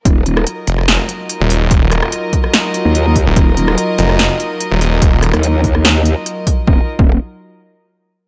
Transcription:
<<
  \new Staff \with { instrumentName = "String section" } { \time 4/4 \key ees \minor \tempo 4 = 145 <ges ees' f' bes' ees''>1~ | <ges ees' f' bes' ees''>1~ | <ges ees' f' bes' ees''>1~ | <ges ees' f' bes' ees''>1 |
<ges ees' f' bes' ees''>8 r2. r8 | }
  \new Staff \with { instrumentName = "Detuned saw bass" } { \clef bass \time 4/4 \key ees \minor r4. f,,8. r4 ees,,8.~ | ees,,8. r2. ees,,16 | r4. f,,8. r4 ees,,8.~ | ees,,8. r2. r16 |
r1 | }
  \new Staff \with { instrumentName = "Wobble bass" } { \clef bass \time 4/4 \key ees \minor ees,,8 ees,,8 r2. | r2 r8. ees,4 r16 | ees,,8 ees,,8 r2. | r8. ees,2 r4 r16 |
ees,,16 r8 ees,,8 r2 r8. | }
  \new DrumStaff \with { instrumentName = "Drums" } \drummode { \time 4/4 <hh bd>8 hh16 ss16 hh8 hh16 ss16 <hh sn>8 hh8 hh8 hho8 | <hh bd>8 <hh ss>16 ss16 hh8 <hh bd>16 ss16 <hh sn>8 hh8 hh8 <hho bd>8 | <hh bd>8 hh16 ss16 hh8 hh16 ss16 <hh sn>8 hh8 hh8 hho8 | <hh bd>8 <hh ss>16 <hh ss>16 hh8 <hho bd>16 ss16 <hh sn>8 hh8 hh8 <hho bd>8 |
bd8. bd16 r4 r4 r4 | }
>>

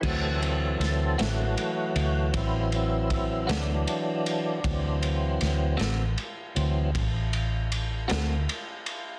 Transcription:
<<
  \new Staff \with { instrumentName = "Tonewheel organ" } { \time 12/8 \key d \mixolydian \tempo 4. = 52 <gis' a'>8 <c' a'>8 <c' a'>8 <a fis'>8 <a fis'>8 <a fis'>8 <c' e'>8 <c' e'>8 <c' e'>8 d'4.~ | d'8 r1 r4. | }
  \new Staff \with { instrumentName = "Tonewheel organ" } { \clef bass \time 12/8 \key d \mixolydian <e fis c'>1. | <e fis c'>4. r4 <e fis c'>8 r2. | }
  \new Staff \with { instrumentName = "Clean electric guitar" } { \time 12/8 \key d \mixolydian <d a c' fis'>8 r4 <d a c' fis'>8 r2 r8 <d a c' fis'>8 r4 | r4. <d a c' fis'>8 r2 r8 <d a c' fis'>8 r4 | }
  \new Staff \with { instrumentName = "Fingered electric bass" } { \clef bass \time 12/8 \key d \mixolydian d,4 d,8 a,,8 r8 d,8 a,,4. d,8 r4 | d,4 d,8 a,,8 r8 d,8 a,,4. d,8 r4 | }
  \new DrumStaff \with { instrumentName = "Drums" } \drummode { \time 12/8 <cymc bd>8 cymr8 <cymr sn>8 <cymr sn>8 cymr8 cymr8 <bd cymr>8 cymr8 <bd cymr>8 <cymr sn>8 cymr8 cymr8 | <bd cymr>8 cymr8 <cymr sn>8 <cymr sn>8 cymr8 cymr8 <bd cymr>8 cymr8 cymr8 <cymr sn>8 cymr8 cymr8 | }
>>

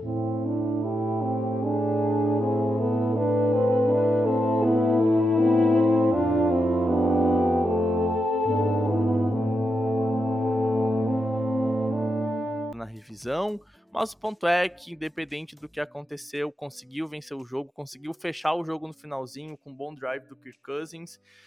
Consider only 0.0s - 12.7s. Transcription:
<<
  \new Staff \with { instrumentName = "French horn" } { \time 4/4 \key a \minor \tempo 4 = 76 e'4 g'4 gis'4. a'8 | b'4. a'8 e'2 | f'8 r8 g'4 a'4. e'8 | c'2. r4 | }
  \new Staff \with { instrumentName = "French horn" } { \time 4/4 \key a \minor c'8 d'8 e'8 c'8 d'4 e'8 e'8 | d'8 c'8 e'2 c'4 | d'8 e'8 d'8 r8 c'4 b4 | a2.~ a8 r8 | }
  \new Staff \with { instrumentName = "French horn" } { \time 4/4 \key a \minor r2 d'4 c'8 b8 | d'8 c'8 d'8 c'8 b8 a8 b8 c'8 | d'8 c'8 b4 a8 r8 d'8 b8 | a4 a4 c'4 d'4 | }
  \new Staff \with { instrumentName = "French horn" } { \clef bass \time 4/4 \key a \minor a,1~ | a,1 | f,2~ f,8 r8 gis,4 | a,2.~ a,8 r8 | }
>>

